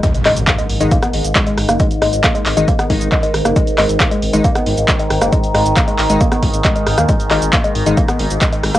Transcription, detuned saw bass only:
0.25 0.33 G#1 medium
0.36 0.44 G#1 medium
0.69 0.77 G#1 medium
0.81 0.88 G#1 medium
1.14 1.21 G#1 loud
1.25 1.32 G#1 medium
1.58 1.65 G#1 medium
1.69 1.76 F#1 medium
2.02 2.09 G#1 medium
2.13 2.20 G#1 medium
2.46 2.53 G#1 medium
2.57 2.64 G#1 medium
2.90 2.97 G#1 loud
3.01 3.08 G#1 medium
3.34 3.41 G#1 medium
3.45 3.52 F#1 medium
3.78 3.86 G#1 medium
3.89 3.97 G#1 medium
4.22 4.30 G#1 medium
4.33 4.41 G#1 medium
4.66 4.74 G#1 loud
4.77 4.85 G#1 medium
5.11 5.18 G#1 medium
5.22 5.29 F#1 medium
5.55 5.62 G#1 medium
5.66 5.73 G#1 medium
5.99 6.06 G#1 medium
6.10 6.17 G#1 medium
6.43 6.50 G#1 medium
6.54 6.61 G#1 medium
6.87 6.94 G#1 medium
6.98 7.05 D#2 medium
7.31 7.38 G#1 loud
7.42 7.49 G#1 medium
7.75 7.83 G#1 medium
7.86 7.94 G#1 medium
8.19 8.27 G#1 medium
8.30 8.38 G#1 medium
8.63 8.71 G#1 medium
8.75 8.79 F#1 medium

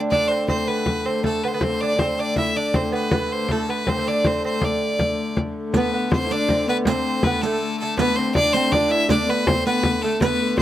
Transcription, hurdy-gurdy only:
0.00 1.23 D3 medium
0.00 1.24 A3 medium
1.23 5.75 D3 medium
1.23 5.74 A3 medium
5.74 10.21 D3 medium
5.74 10.21 A3 medium
10.21 10.61 D3 medium
10.21 10.61 A3 medium

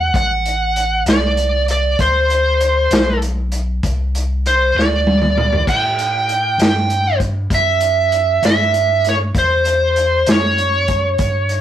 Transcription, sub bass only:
0.00 0.11 E2 medium
0.14 1.03 A1 medium
1.06 1.96 C2 medium
1.99 2.88 D2 medium
2.91 3.80 B1 medium
3.83 4.72 C2 medium
4.75 5.64 D2 medium
5.67 6.56 A2 medium
6.58 7.48 G2 medium
7.50 8.40 F#2 medium
8.42 9.32 G2 medium
9.35 10.24 E2 medium
10.27 11.17 F#2 medium
11.19 11.61 G2 medium

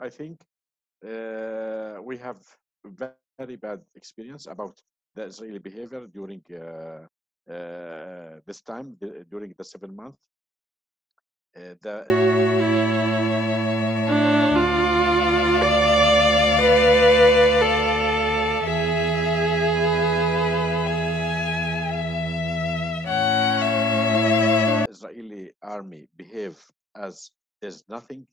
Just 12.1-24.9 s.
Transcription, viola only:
12.10 12.61 F#4 medium
12.59 13.57 E4 medium
14.07 14.57 D4 medium
14.55 15.63 F4 medium
15.61 16.60 D5 medium
16.61 17.62 B4 medium
17.61 18.68 A4 medium
18.66 21.96 G#4 medium
23.09 24.17 C#4 medium
24.16 24.69 E4 medium
24.67 24.86 D4 medium

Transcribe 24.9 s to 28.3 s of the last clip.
Israeli army behave as there's nothing,